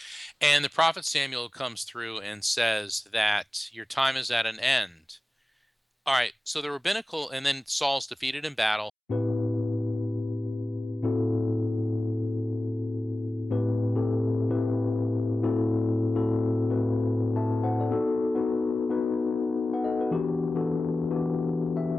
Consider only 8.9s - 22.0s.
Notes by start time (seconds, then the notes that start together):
9.09 A2 C4 E4 G4 B4
11.02 A2 C4 E4 F#4 A4
13.50 A2 C4 E4 G4 B4
13.95 A2 C4 E4 G4 A4
14.50 A2 C4 E4 G4 B4
15.43 A2 C4 E4 F#4 A4
16.15 A2 C4 E4 F#4 A4
16.70 A2 C4 E4 F#4 B4
17.36 E5 A5
17.63 C5 F#5
17.80 A4 D5
17.91 B3 D#4 F#4 A4
18.35 B3 D#4 F#4 B4
18.90 B3 D#4 F#4 B4
19.74 B4 F#5
19.84 A4 D#5
20.01 F#4 B4
20.11 E3 B3 D4 F#4 G4
20.55 E3 B3 D4 F#4 A4
21.10 E3 B3 D4 F#4 G4
21.77 E5